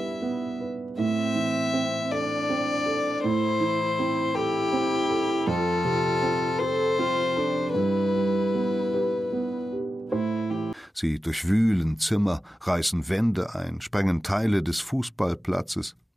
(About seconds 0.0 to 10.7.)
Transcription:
0.00 0.95 G2 soft
0.00 1.02 G3 soft
0.00 0.22 B3 soft
0.00 0.42 E4 medium
0.00 0.45 B4 soft
0.00 0.60 E5 medium
0.22 0.84 B3 soft
0.60 0.99 B4 soft
0.98 3.20 A2 medium
0.98 2.14 C4 medium
0.98 2.13 E5 medium
1.35 1.97 E3 soft
1.74 2.35 C4 soft
2.12 3.26 D4 medium
2.12 2.72 A4 soft
2.12 3.23 D5 medium
2.50 3.09 C4 soft
2.86 3.46 A4 soft
3.23 5.42 A2 medium
3.23 4.36 E4 medium
3.23 4.37 C5 loud
3.60 4.20 E3 soft
3.99 4.58 C4 soft
4.35 5.49 E4 medium
4.35 5.48 G4 loud
4.35 4.94 A4 medium
4.73 5.32 C4 medium
5.10 5.47 A4 medium
5.46 7.72 F2 medium
5.46 6.61 F4 medium
5.46 6.60 A4 loud
5.84 6.44 C3 soft
6.22 6.83 C4 medium
6.59 7.00 A4 medium
6.59 7.21 A4 medium
6.59 7.73 C5 loud
6.99 7.60 C4 medium
6.99 7.39 F4 medium
7.36 7.77 D4 medium
7.36 7.75 A4 soft
7.74 10.07 G2 medium
7.74 9.53 E4 soft
7.74 9.68 B4 medium
8.14 8.78 G3 soft
8.55 9.17 B3 soft
8.93 9.57 G4 soft
8.93 10.08 B4 medium
9.33 9.96 B3 soft
9.72 10.11 G4 soft
10.12 10.73 A2 soft
10.12 10.73 E4 soft
10.12 10.52 E4 medium
10.12 10.73 C5 medium
10.51 10.73 E3 soft
10.51 10.73 G4 soft

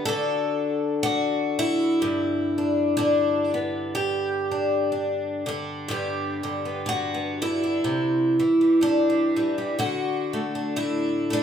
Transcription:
0.05 2.97 D3 medium
0.05 1.05 D4 soft
0.05 1.58 A4 loud
0.10 1.02 F#4 soft
1.03 2.58 D4 medium
1.03 2.01 F#4 loud
1.59 3.94 E4 loud
2.02 5.85 G2 medium
2.58 2.96 D4 soft
2.97 5.45 D3 medium
2.97 4.50 D4 medium
3.54 5.85 B3 soft
3.95 5.90 G4 medium
4.51 4.91 D4 soft
4.92 5.47 D4 soft
5.46 5.88 D3 medium
5.46 5.89 D4 medium
5.88 7.79 G2 medium
5.88 6.42 D3 soft
5.88 6.64 B3 soft
5.88 6.88 D4 soft
5.88 7.41 G4 medium
6.43 6.85 D3 medium
6.65 7.13 B3 soft
6.86 7.41 D3 medium
6.86 7.63 F#4 medium
7.14 7.79 B3 soft
7.42 8.39 D3 medium
7.42 9.79 E4 medium
7.64 7.87 D4 soft
7.84 8.39 C3 medium
8.40 9.35 E3 medium
8.61 9.08 G3 soft
8.81 9.74 G2 medium
8.81 9.79 D4 medium
9.10 9.36 G3 soft
9.36 9.74 E3 medium
9.36 9.57 G3 soft
9.58 9.79 G3 soft
9.79 11.43 D3 medium
9.79 10.76 F#4 medium
10.33 11.29 A3 medium
10.55 11.31 D4 soft
10.76 11.43 A2 medium
10.76 11.43 E4 medium
11.30 11.43 A3 medium
11.30 11.43 D4 medium

